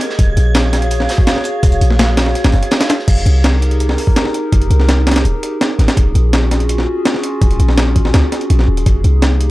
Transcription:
Already playing: G4 G#4 A#4 D#5 G#6
0.01 closed hi-hat
0.10 snare
0.18 D#1 F#4 G#4 C#5 F5, kick, closed hi-hat
0.37 A#1, closed hi-hat
0.55 snare, closed hi-hat
0.73 snare, closed hi-hat
0.82 closed hi-hat
0.91 closed hi-hat
1.00 snare
1.09 snare, closed hi-hat, open hi-hat
1.18 kick
1.27 snare, closed hi-hat
1.36 snare
1.44 closed hi-hat
1.63 D#1, kick, closed hi-hat
1.72 closed hi-hat
1.81 A#1, closed hi-hat
1.91 snare
1.99 snare, closed hi-hat
2.17 snare, closed hi-hat
2.26 snare
2.35 snare, closed hi-hat
2.44 G#1, snare, closed hi-hat
2.52 F#1, snare, closed hi-hat
2.63 closed hi-hat
2.71 snare, closed hi-hat
2.80 snare, closed hi-hat
2.89 snare, closed hi-hat
2.99 snare
3.08 F1 D#4 G4 G#4 A#4, kick, closed hi-hat, crash
3.26 C2, closed hi-hat
3.44 snare, closed hi-hat
3.62 closed hi-hat
3.71 closed hi-hat
3.80 closed hi-hat
3.89 snare
3.98 open hi-hat
4.07 kick
4.16 snare, closed hi-hat
4.25 snare
4.34 closed hi-hat
4.52 F1, kick, closed hi-hat
4.62 closed hi-hat
4.70 C2, closed hi-hat
4.80 snare
4.89 snare, closed hi-hat
5.07 snare, closed hi-hat
5.11 snare, closed hi-hat
5.16 snare, closed hi-hat
5.25 D#1, closed hi-hat
5.43 closed hi-hat
5.61 snare, closed hi-hat
5.79 G#1, snare, closed hi-hat
5.88 snare, closed hi-hat
5.97 D#1 C#4 F4 F#4, kick, closed hi-hat
6.15 A#1, closed hi-hat
6.33 snare, closed hi-hat
6.51 snare, closed hi-hat
6.60 closed hi-hat
6.69 closed hi-hat
6.78 snare
7.05 snare, closed hi-hat
7.14 snare
7.23 closed hi-hat
7.42 D#1, kick, closed hi-hat
7.51 closed hi-hat
7.59 A#1, closed hi-hat
7.68 snare
7.78 snare, closed hi-hat
7.96 kick, closed hi-hat
8.05 snare
8.14 C#2, snare, closed hi-hat
8.32 snare, closed hi-hat
8.41 closed hi-hat
8.50 A#1, closed hi-hat
8.59 snare
8.68 D#1
8.77 closed hi-hat
8.86 F1 A#3 D#4 G4, kick, closed hi-hat
9.04 C2, closed hi-hat
9.22 snare, closed hi-hat
9.41 closed hi-hat

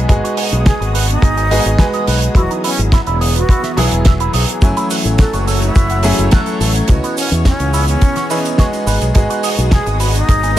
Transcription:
Already playing: B3 F#4 G#4 D#6
0.08 G#1 G#3 B3 D#4 F#4 G#4, kick, closed hi-hat
0.24 F#4, closed hi-hat
0.37 G#4, open hi-hat
0.52 B1, closed hi-hat
0.66 G#4, kick, snare, closed hi-hat
0.81 G#1 G#4, closed hi-hat
0.94 B4, open hi-hat
1.09 D#4, closed hi-hat
1.22 G#1 G#4, kick, closed hi-hat
1.37 G#5, closed hi-hat
1.50 G#3 B3 D#4 F#4 G#4 B4, open hi-hat
1.66 G#1, closed hi-hat
1.78 G#3 B3 D#4 F#4 B4 G#5, kick, snare, closed hi-hat
1.93 G#4, closed hi-hat
2.07 B1 B4, open hi-hat
2.22 closed hi-hat
2.35 E1 E3 F#3 B3 E4 F#4 D#5, kick, closed hi-hat
2.50 D#4, closed hi-hat
2.64 C#4 E4, open hi-hat
2.79 G#1, closed hi-hat
2.92 E4, kick, snare, closed hi-hat
3.06 E1 E4, closed hi-hat
3.21 G#4, open hi-hat
3.36 F#4, closed hi-hat
3.49 E4, kick, closed hi-hat
3.63 E5, snare, closed hi-hat
3.77 B1 F#3 B3 E4 G#4, open hi-hat
3.91 E1, closed hi-hat
4.05 E5, kick, snare, closed hi-hat
4.20 E4, closed hi-hat
4.33 B1 G#4, open hi-hat
4.49 closed hi-hat
4.61 F#1 F#3 A3 C#4 E4 F#4 C#5 G#5, kick, closed hi-hat, shaker
4.77 E4, closed hi-hat, shaker
4.90 F#4, open hi-hat, shaker
5.05 A1, closed hi-hat, shaker
5.18 F#4 A4, kick, snare, closed hi-hat, shaker
5.33 F#1 F#4, closed hi-hat, shaker
5.47 A4, open hi-hat, shaker
5.62 E4, closed hi-hat, shaker
5.75 F#1 F#4, kick, closed hi-hat, shaker
5.90 F#5, closed hi-hat, shaker
6.03 F#3 A3 C#4 E4 G#4 A4, open hi-hat, shaker
6.18 F#1, closed hi-hat, shaker
6.31 F#3 A3 C#4 E4 A4 F#5, kick, snare, closed hi-hat, shaker
6.46 F#4, closed hi-hat, shaker
6.60 A1 A4, open hi-hat, shaker
6.75 closed hi-hat, shaker
6.88 C#2 E3 B3 C#4 F#4 G#4 D#5, kick, closed hi-hat, shaker
7.04 B3, closed hi-hat, shaker
7.17 C#4, open hi-hat, shaker
7.31 E2, closed hi-hat, shaker
7.45 C#4, kick, snare, closed hi-hat, shaker
7.60 C#2 C#4, closed hi-hat, shaker
7.74 E4, open hi-hat, shaker
7.88 C#4, closed hi-hat, shaker
8.01 C#4, kick, closed hi-hat, shaker
8.16 C#5, snare, closed hi-hat, shaker
8.30 E3 B3 C#4 D#4 E4 G#4, open hi-hat, shaker
8.45 closed hi-hat, shaker
8.58 G#3 B3 D#4 F#4 G#4 C#5, kick, snare, closed hi-hat, shaker
8.73 C#4, closed hi-hat, shaker
8.87 G#1 B3 F#4 B4 D#6, open hi-hat, shaker
9.01 B1, closed hi-hat, shaker
9.14 G#1 G#3 B3 D#4 F#4 G#4, kick, closed hi-hat, shaker
9.30 F#4, closed hi-hat, shaker
9.43 G#4, open hi-hat, shaker
9.58 B1, closed hi-hat, shaker
9.71 G#4, kick, snare, closed hi-hat, shaker
9.86 G#1 G#4, closed hi-hat, shaker
10.00 B4, open hi-hat, shaker
10.14 D#4, closed hi-hat, shaker
10.29 G#1 G#4, kick, closed hi-hat, shaker
10.43 G#5, closed hi-hat, shaker

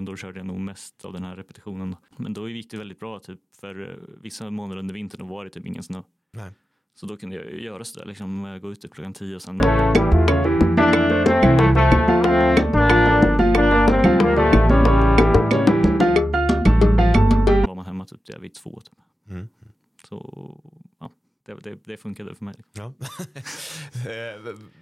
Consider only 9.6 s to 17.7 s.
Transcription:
Already playing: A1
9.63 C#3 E3 A3 C#4 C#5, high bongo, high conga
9.79 high bongo, high conga
9.95 E3 G3 E4 G4, high bongo, high conga, claves
10.11 E2 A3 F4, high bongo, high conga
10.28 C#3 C#4 C#5, high bongo, high conga, claves
10.44 E3 E4 G4, high bongo, high conga
10.61 F2, high bongo, low bongo, high conga
10.77 E3 A3 D4 E4 E5, high conga
10.93 high bongo, high conga, claves
11.10 A3 A4 C5, high bongo, high conga
11.26 A3 C4, high bongo, high conga
11.42 C2 E3 E4 E5, high bongo, high conga, low conga, claves
11.59 F3 A3, high bongo, high conga
11.75 F3 A3 A4 C5, high bongo, high conga
11.91 D2, high bongo, low bongo, high conga, claves
12.08 F3 F4 F5, high conga
12.24 F3 A3 C4 F4 F5, high bongo, high conga
12.41 high bongo, high conga
12.57 A3 A4 D5, high bongo, high conga, claves
12.73 A1 A#3 D4, high bongo, high conga
12.90 F3 F4 F5, high bongo, high conga, claves
13.06 F3 A4 D5, high bongo, high conga
13.22 G1, high bongo, low bongo, high conga
13.39 F3 F4 F5, high conga
13.55 A#3 D4, high bongo, high conga, claves
13.71 A#3 A#4 D5, high bongo, high conga
13.88 G3 C4, high bongo, high conga
14.04 D2 F3 F4 F5, high bongo, high conga, low conga, claves
14.20 G3 A#3, high bongo, high conga, low conga
14.36 A#2 F3 A3 G4 D5, high bongo, high conga
14.53 A1, high bongo, low bongo, high conga, claves
14.69 C#3 E3 G3 C#4 C#5, high conga
14.85 C#3 C#4 C#5, high bongo, high conga
15.02 high bongo, high conga
15.18 E3 E4 G4, high bongo, high conga, claves
15.35 A2, high bongo
15.51 C#3 C#4 C#5, high conga, claves
15.67 E3 E4 G4, low bongo, low conga
15.83 D2, low conga
16.00 F3 F4 F5, low bongo, low conga
16.16 cowbell, high conga, claves
16.33 F4 F5 F6, high conga
16.49 cowbell, high conga
16.65 A1 A3 A4 A5, cowbell, high conga, low conga, claves
16.81 cowbell, high conga, low conga
16.98 F3 F4 F5, high conga
17.14 G1 A3 A4 A5, cowbell, high conga, claves
17.31 cowbell, high conga
17.47 G3 G4 G5, cowbell, high conga

